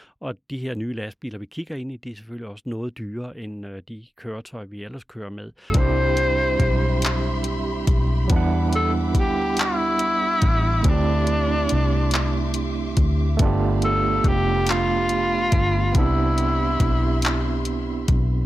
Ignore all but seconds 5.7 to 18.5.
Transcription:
Already playing: string section G4 B5
5.72 fingered electric bass C2, tine electric piano G3 C4, string section E5 C6, kick, closed hi-hat
5.76 tine electric piano D4 E4, tenor saxophone C5
5.80 tine electric piano G4
6.17 closed hi-hat
6.60 fingered electric bass B1, kick, closed hi-hat
7.02 clap, closed hi-hat
7.44 closed hi-hat
7.87 fingered electric bass B1, kick, closed hi-hat
8.28 fingered electric bass E2, tine electric piano F#3 B3, string section E5 D6, kick, closed hi-hat
8.32 tine electric piano G3 D4 E4 F#5
8.73 tenor saxophone A4, closed hi-hat
9.15 fingered electric bass D2, kick, closed hi-hat
9.19 tenor saxophone G4
9.57 clap, closed hi-hat
9.61 tenor saxophone E4
9.99 closed hi-hat
10.42 fingered electric bass A1, kick, closed hi-hat
10.82 fingered electric bass D2, tine electric piano A3 C4, string section C6, kick, closed hi-hat
10.87 tine electric piano D4 E4, tenor saxophone D4
10.91 tine electric piano G4
11.27 closed hi-hat
11.69 fingered electric bass C2, closed hi-hat
12.11 clap, closed hi-hat
12.54 closed hi-hat
12.97 fingered electric bass D2, kick, closed hi-hat
13.37 fingered electric bass G1, tine electric piano A3 B3, string section G4 F5 A5 B5, kick, closed hi-hat
13.42 tine electric piano D4 F4 G4
13.82 tenor saxophone A4, closed hi-hat
14.24 fingered electric bass F1, tenor saxophone G4, kick, closed hi-hat
14.67 clap, closed hi-hat
14.71 tenor saxophone F4
15.09 closed hi-hat
15.52 fingered electric bass G1, kick, closed hi-hat
15.92 fingered electric bass C2, tine electric piano B3 C4, string section G4 E5 C6, kick, closed hi-hat
15.97 tine electric piano D4 E4, tenor saxophone E4
16.01 tine electric piano G4
16.38 closed hi-hat
16.80 fingered electric bass B1, kick, closed hi-hat
17.22 clap, closed hi-hat
17.65 closed hi-hat
18.08 fingered electric bass B1, kick, closed hi-hat

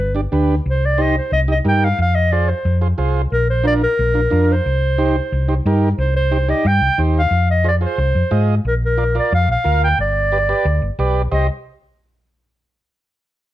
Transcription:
Already playing: clarinet B4
0.00 fingered electric bass G1
0.15 transistor combo organ D4 G4 D5
0.32 fingered electric bass D2, transistor combo organ D4 G4 B4
0.66 fingered electric bass C2
0.70 clarinet C5
0.85 clarinet D5
0.98 transistor combo organ D#4 G4 C5, clarinet D#5
1.18 clarinet C5
1.32 fingered electric bass C2, clarinet D#5
1.48 transistor combo organ D#4 G4 D#5, clarinet D#5
1.65 fingered electric bass G2, transistor combo organ D#4 G4 A#4, clarinet G5
1.84 clarinet F5
1.99 fingered electric bass F2, clarinet F5
2.15 clarinet D#5
2.32 transistor combo organ F4 G#4 C5, clarinet D5
2.49 clarinet C5
2.65 fingered electric bass F2
2.81 transistor combo organ F4 G#4 C5
2.98 fingered electric bass C2, transistor combo organ F4 G#4 C5
3.32 fingered electric bass A#1, clarinet A#4
3.50 clarinet C5
3.63 transistor combo organ D4 F4 A#4, clarinet D5
3.83 clarinet A#4
3.99 fingered electric bass A#1
4.14 transistor combo organ D4 F4 A#4
4.30 fingered electric bass F2, transistor combo organ D4 F4 A#4
4.52 clarinet C5
4.66 fingered electric bass C2
4.98 transistor combo organ D#4 G4 C5
5.32 fingered electric bass C2
5.48 transistor combo organ D#4 G4 C5
5.66 fingered electric bass G2, transistor combo organ D#4 G4 A#4
5.98 fingered electric bass C2, clarinet C5
6.16 clarinet C5
6.31 transistor combo organ D#4 G4 C5
6.48 transistor combo organ D#4 G4 D5, clarinet D#5
6.65 fingered electric bass G2, clarinet G5
6.81 fingered electric bass C2
6.98 fingered electric bass D#2, transistor combo organ D#4 G4 C5
7.19 clarinet F5
7.31 fingered electric bass F2
7.51 clarinet D#5
7.64 transistor combo organ F4 G#4 C5
7.68 clarinet D5
7.81 transistor combo organ F4 G#4 C5
7.86 clarinet C5
7.98 fingered electric bass C2
8.15 fingered electric bass F2
8.31 fingered electric bass G#2, transistor combo organ F4 G#4 D#5
8.65 fingered electric bass A#1, clarinet A#4
8.85 clarinet A#4
8.97 transistor combo organ F4 A#4 D5
9.15 transistor combo organ F4 A#4 D5
9.19 clarinet D5
9.32 fingered electric bass F2, clarinet F5
9.48 fingered electric bass A#1, clarinet F5
9.64 fingered electric bass D2, transistor combo organ F4 A#4 F5
9.84 clarinet G5
9.98 fingered electric bass G1, clarinet D5
10.32 transistor combo organ G4 B4 D5
10.49 transistor combo organ G4 B4 D5
10.65 fingered electric bass D2
10.82 fingered electric bass G1
10.99 fingered electric bass B1, transistor combo organ G4 B4 D5
11.32 fingered electric bass C2, transistor combo organ G4 C5 D#5, clarinet D#5

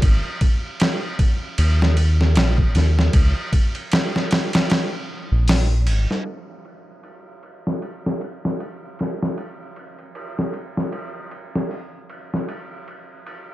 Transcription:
0.02 analog synth bass G#1, kick, ride
0.41 kick, ride
0.80 snare, ride
1.19 kick, ride
1.58 analog synth bass D#2, ride
1.82 snare
1.97 ride
2.21 snare
2.35 analog synth bass A#1, snare, ride
2.58 kick
2.75 analog synth bass D#2, snare, ride
2.99 snare
3.13 analog synth bass C#2, kick, ride
3.53 kick, ride
3.75 ride
3.92 snare, ride
4.16 snare
4.31 snare, ride
4.53 snare, ride
4.70 snare, ride
5.32 analog synth bass A#1
5.48 snare, open hi-hat
5.87 analog synth bass G#1, ride
6.11 snare
6.26 ride
6.65 ride
7.03 ride
7.43 ride
7.67 snare
7.82 ride
8.06 snare
8.21 ride
8.45 snare
8.60 ride
8.99 snare, ride
9.23 snare
9.38 ride
9.76 ride
9.99 ride
10.15 ride
10.39 snare
10.54 ride
10.77 snare
10.92 ride
11.31 ride
11.55 snare
11.71 open hi-hat
12.10 ride
12.34 snare
12.49 ride
12.88 ride
13.26 ride

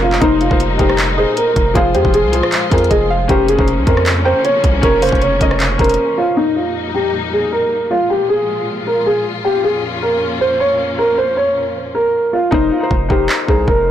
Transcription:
Already playing: 808-style bass F1, string section A#2 F3 A#3 C#4, felt piano C#4 A#4 C5 C#5 D#5
0.02 grand piano F4
0.12 clap
0.20 808-style bass F1, string section G3 D#4, felt piano D#4 A#4 C5, grand piano D#4, kick, closed hi-hat
0.41 grand piano F4, closed hi-hat
0.49 808-style bass F1, felt piano D#4 A#4 C5, kick
0.60 closed hi-hat
0.78 808-style bass F1, felt piano D#4 A#4 C5, grand piano G4, kick, closed hi-hat
0.90 cross-stick
0.98 clap, closed hi-hat
1.16 felt piano D#4 A#4 C5, grand piano G#4, synth pluck D#5
1.37 grand piano A#4, closed hi-hat
1.56 808-style bass F1, kick, closed hi-hat
1.74 808-style bass F1, felt piano F3 F4 G#4 C5, string section F3 G#3 F4, grand piano F4, kick, closed hi-hat
1.95 808-style bass F2, grand piano G4, synth pluck C5, closed hi-hat
2.05 808-style bass F1, kick
2.14 grand piano G#4, closed hi-hat
2.24 808-style bass C2
2.32 felt piano F3 F4 G#4 C5, closed hi-hat
2.43 cross-stick
2.52 clap, closed hi-hat
2.70 808-style bass F2, felt piano F3 F4 G#4 C5, grand piano A#4, kick, closed hi-hat
2.78 closed hi-hat
2.84 closed hi-hat
2.90 808-style bass F1, grand piano G#4, synth pluck D#5, kick, closed hi-hat
3.10 synth pluck F5
3.28 808-style bass F1, string section C#3 A#3 C#4, felt piano C#4 A#4 C5, grand piano G4, kick, closed hi-hat
3.48 grand piano G#4, closed hi-hat
3.57 808-style bass F1, felt piano C#4 A#4 C5, kick
3.68 closed hi-hat
3.78 808-style bass C2
3.85 808-style bass F2, felt piano C#4 A#4 C5, grand piano A#4, kick, closed hi-hat
3.97 cross-stick
4.06 clap, closed hi-hat
4.24 felt piano C#4 A#4 C5, grand piano C5, synth pluck G5
4.45 grand piano C#5, closed hi-hat
4.64 808-style bass C2, kick, closed hi-hat
4.81 808-style bass F1, felt piano C#4 A#4 C#5, grand piano A#4, kick, closed hi-hat
5.02 grand piano C5, synth pluck F5, closed hi-hat, open hi-hat
5.09 808-style bass F1, kick, closed hi-hat
5.15 closed hi-hat
5.22 grand piano C#5, closed hi-hat
5.39 808-style bass F1, felt piano C#4 A#4 D#5, kick, closed hi-hat
5.51 cross-stick
5.60 clap, closed hi-hat
5.78 808-style bass F1, felt piano C#4 A#4 C5, grand piano A#4, kick, closed hi-hat
5.84 closed hi-hat
5.89 closed hi-hat
5.94 closed hi-hat
6.18 grand piano F4
6.37 string section F2 A#2 G3 A#3 D#4, grand piano D#4
6.56 grand piano F4
6.95 grand piano G4
7.33 grand piano G#4
7.52 grand piano A#4
7.91 string section F3 G#3 F4, grand piano F4
8.10 grand piano G4
8.29 grand piano G#4
8.87 grand piano A#4
9.06 grand piano G#4
9.45 string section F2 A#3 C#4, grand piano G4
9.64 grand piano G#4
10.02 grand piano A#4
10.41 grand piano C5
10.60 grand piano C#5
10.98 grand piano A#4
11.18 grand piano C5
11.37 grand piano C#5
11.95 grand piano A#4
12.33 grand piano F4
12.51 808-style bass F1, felt piano D#4 A#4 C5, grand piano D#4, kick
12.72 grand piano F4
12.80 felt piano D#4 A#4 C5
12.91 808-style bass F1, kick
13.09 808-style bass F1, felt piano D#4 A#4 C5, grand piano G4, kick
13.29 clap
13.47 808-style bass C2, felt piano D#4 A#4 C5, grand piano G#4, kick
13.68 808-style bass F1, grand piano A#4, kick

